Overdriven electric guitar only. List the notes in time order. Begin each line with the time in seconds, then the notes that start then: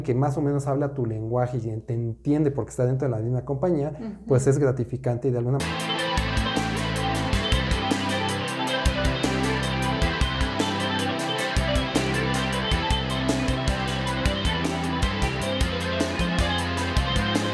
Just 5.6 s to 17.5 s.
Already playing: E3 A3 C4 E4
5.96 E3 A3 C4 E4
6.17 A2 E3 A3 C4 E4
6.55 A2 E3 A3 C4 E4
6.75 A3 C4 E4
7.32 E3 A3 C4 E4
7.50 C3 E3 G3 C4 E4
7.89 C3 E3 G3 C4 E4
8.08 G3 C4 E4
8.66 E3 G3 C4 E4
8.85 C3 E3 G3 C4 E4
9.23 C3 E3 G3 C4 E4
9.43 G3 C4 E4
10.01 E3 G3 C4 E4
10.19 C3 E3 G3 C4 E4
10.57 C3 E3 G3 C4 E4
10.77 G3 C4 E4
11.35 E3 G3 C4 E4
11.55 C3 E3 G3 C4 E4
11.94 C3 E3 G3 C4 E4
12.13 G3 C4 E4
12.69 E3 G3 C4 E4
12.90 C3 E3 G3 C4 E4
13.66 C3 E3 G3 C4 E4
14.25 C3 E3 G3 C4 E4
15.03 C3 E3 G3 C4 E4
15.60 F3 G#3 C4 F4
16.37 F3 G#3 C4 F4
16.95 F3 G#3 C4 F4